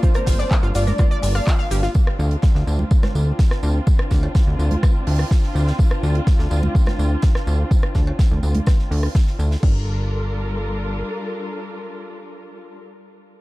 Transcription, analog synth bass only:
\new Staff \with { instrumentName = "Analog synth bass" } { \clef bass \time 4/4 \key g \minor \tempo 4 = 125 r8 g,,16 r8 g,,16 g,,16 r8. g,,16 r8. g,,16 r16 | r8 d,16 r8 d,16 d,16 r8. d,16 r8. d,16 r16 | r8 d,16 r8 d,16 d,16 r8. d,16 r8. d,16 r16 | r8 d,16 r8 d,16 d,16 r8. d,16 r8. d,16 r16 |
r8 d,16 r8 d,16 d,16 r8. d,16 r8. d,16 r16 | g,,2. r4 | r1 | }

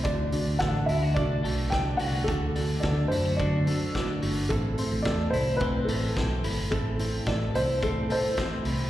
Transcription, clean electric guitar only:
\new Staff \with { instrumentName = "Clean electric guitar" } { \time 4/4 \key a \dorian \tempo 4 = 108 d8 d'8 a'8 e'16 fis'16 d'8 a'8 d'8 fis'8 | d8 d'8 a'8 e'16 fis'16 d'8 a'8 d'8 fis'8 | a,8 c'8 a'8 e'8 c'8 a'8 c'8 e'8 | a,8 c'8 a'8 e'8 c'8 a'8 c'8 e'8 | }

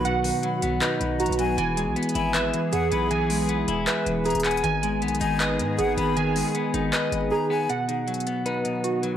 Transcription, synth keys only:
\new Staff \with { instrumentName = "Synth keys" } { \time 4/4 \key b \major \tempo 4 = 157 <fis' b' fis''>2 b'4 fis'4 | gis''2 b'4 gis'4 | gis''2 b'4 gis'4 | gis''2 b'4 gis'4 |
gis''2 b'4 gis'4 | fis''2 b'4 fis'4 | }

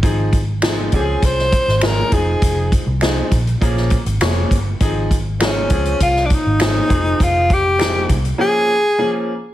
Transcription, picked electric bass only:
\new Staff \with { instrumentName = "Picked electric bass" } { \clef bass \time 4/4 \key f \minor \tempo 4 = 100 aes,,4. des,8 c,8. aes,,8. f,,8 | f,,8. c,8. bes,,8 bes,,8. aes,,16 f,,8 g,,8 | aes,,4. des,8 c,8. aes,,8. f,,8 | f,,4. c,8 r2 | }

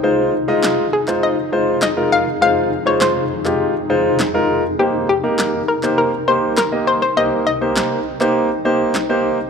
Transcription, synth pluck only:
\new Staff \with { instrumentName = "Synth pluck" } { \time 4/4 \key f \minor \tempo 4 = 101 r4. aes'8 ees''4 ees''8 f''8 | f''8. des''16 c''2 r4 | g'8 g'4 bes'8 bes'8 c''8 bes'8 c''16 c''16 | ees''8 ees''4. r2 | }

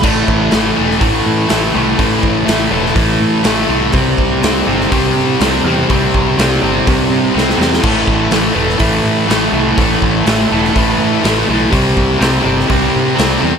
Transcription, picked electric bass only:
\new Staff \with { instrumentName = "Picked electric bass" } { \clef bass \time 4/4 \key a \minor \tempo 4 = 123 a,,8 a,,8 a,,8 e,,8 a,,8 a,8 a,,8 c,8 | a,,8 a,,8 a,,8 e,,8 a,,8 a,8 a,,8 c,8 | c,8 c,8 c,8 g,,8 c,8 c8 c,8 e,8 | c,8 c,8 c,8 g,,8 c,8 c8 c,8 e,8 |
a,,8 a,,8 a,,8 e,,8 a,,8 a,8 a,,8 c,8 | a,,8 a,,8 a,,8 e,,8 a,,8 a,8 a,,8 b,,8 | c,8 c,8 c,8 g,,8 c,8 c8 c,8 e,8 | }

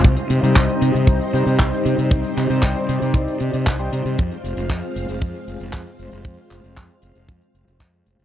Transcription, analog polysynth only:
\new Staff \with { instrumentName = "Analog polysynth" } { \time 4/4 \key c \minor \tempo 4 = 116 r8. <g c' ees' c''>4.~ <g c' ees' c''>16 <g c' ees' c''>4.~ | <g c' ees' c''>8. <g c' ees' c''>4.~ <g c' ees' c''>16 r8. <g c' ees' c''>8. | r1 | r1 | }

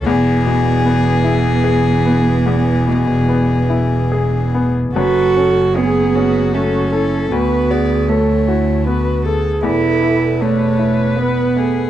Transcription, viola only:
\new Staff \with { instrumentName = "Viola" } { \time 3/4 \key fis \minor \tempo 4 = 77 b2.~ | b2~ b8. r16 | b'8 a'8 gis'4 fis'8 e'8 | fis'8 gis'8 a'8 e'8 fis'8 gis'8 |
a'4 b'2 | }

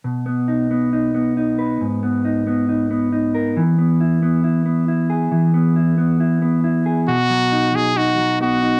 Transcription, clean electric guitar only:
\new Staff \with { instrumentName = "Clean electric guitar" } { \time 4/4 \key b \major \tempo 4 = 136 b,8 b8 dis'8 b8 dis'8 b8 dis'8 b'8 | gis,8 b8 dis'8 b8 dis'8 b8 dis'8 ais'8 | e8 b8 e'8 b8 e'8 b8 e'8 gis'8 | e8 b8 e'8 b8 e'8 b8 e'8 gis'8 |
b,8 fis8 dis'8 fis8 dis'8 fis8 b8 dis'8 | }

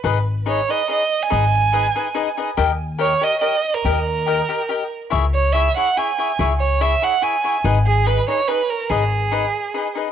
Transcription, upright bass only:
\new Staff \with { instrumentName = "Upright bass" } { \clef bass \time 3/4 \key gis \minor \tempo 4 = 142 gis,,2 r4 | gis,,2 r4 | dis,2 r4 | dis,2 r4 |
cis,2 r4 | cis,2 r4 | gis,,2 r4 | gis,,2 r4 | }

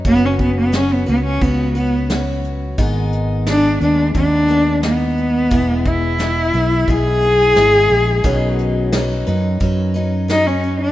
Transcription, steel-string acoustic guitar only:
\new Staff \with { instrumentName = "Steel-string acoustic guitar" } { \time 4/4 \key b \major \tempo 4 = 88 <fis cis' fis' b'>4 <fis cis' fis' b'>8 <cis' fis' b'>8 <fis cis' fis' b'>8 <cis' fis' b'>8 <fis cis' fis' b'>4 | <gis, dis gis b dis' gis'>4 <gis b gis'>8 <gis b gis'>8 <gis b gis'>8 <gis b gis'>8 <gis b dis' gis'>4 | <e gis b e' gis'>4 <gis b e' gis'>8 <b e' gis'>8 <gis b e' gis'>8 <b e' gis'>8 <gis b e' gis'>4 | <b, dis fis cis' dis' b'>4 <fis cis' dis' b'>8 <fis cis' dis' b'>8 <fis cis' dis' b'>8 <fis cis' dis' b'>8 <fis cis' dis' b'>4 | }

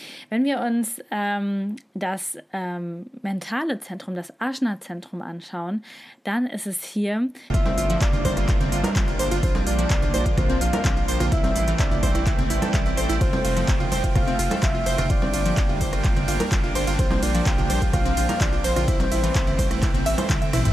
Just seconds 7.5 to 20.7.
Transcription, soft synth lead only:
\new Staff \with { instrumentName = "Soft synth lead" } { \time 4/4 \key g \dorian \tempo 4 = 127 e''4 d''4 r2 | c''8 d''4. c''8 f''4 r8 | e''4 d''4 r2 | c''4. r8 f''4 e''4 |
d''2 r2 | c''8 d''8 g''4 f''4 d''8 c''8~ | c''2. r4 | }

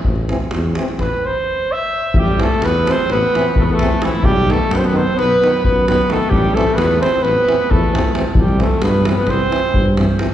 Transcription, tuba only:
\new Staff \with { instrumentName = "Tuba" } { \clef bass \time 9/8 \tempo 4. = 87 a,,4 e,4 a,,16 r2 r16 | a,,4 e,4 a,,8 r8 e,4. | b,,4 fis,4 b,,8 r8 fis,4. | a,,4 e,4 a,,8 r8 e,4. |
c,4 g,4 c,8 r8 g,4. | }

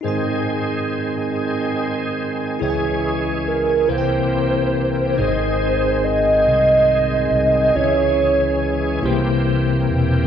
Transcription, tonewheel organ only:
<<
  \new Staff \with { instrumentName = "Tonewheel organ" } { \time 6/8 \key aes \major \tempo 4. = 47 << { aes'2. | aes'4. g'4. | aes'2.~ | aes'4. g'4. | } \\ { c'2. | des'4. c'4. | c'2. | des'4. c'4. | } >> }
  \new Staff \with { instrumentName = "Tonewheel organ" } { \clef bass \time 6/8 \key aes \major << { aes2.~ | aes4. bes4. | aes2.~ | aes4. bes4. | } \\ { ees2. | fes2. | ees2. | fes2. | } >> }
>>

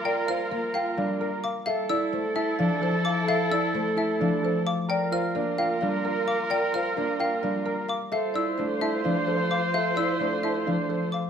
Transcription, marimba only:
\new Staff \with { instrumentName = "Marimba" } { \time 7/8 \key g \dorian \tempo 4 = 130 d''8 c''8 bes'8 g''8 f''8 bes'8 f''8 | e''8 d''8 c''8 a''8 f''8 c''8 f''8 | e''8 d''8 c''8 a''8 f''8 c''8 f''8 | d''8 c''8 bes'8 g''8 f''8 bes'8 f''8 |
d''8 c''8 bes'8 g''8 f''8 bes'8 f''8 | e''8 d''8 c''8 a''8 f''8 c''8 f''8 | e''8 d''8 c''8 a''8 f''8 c''8 f''8 | }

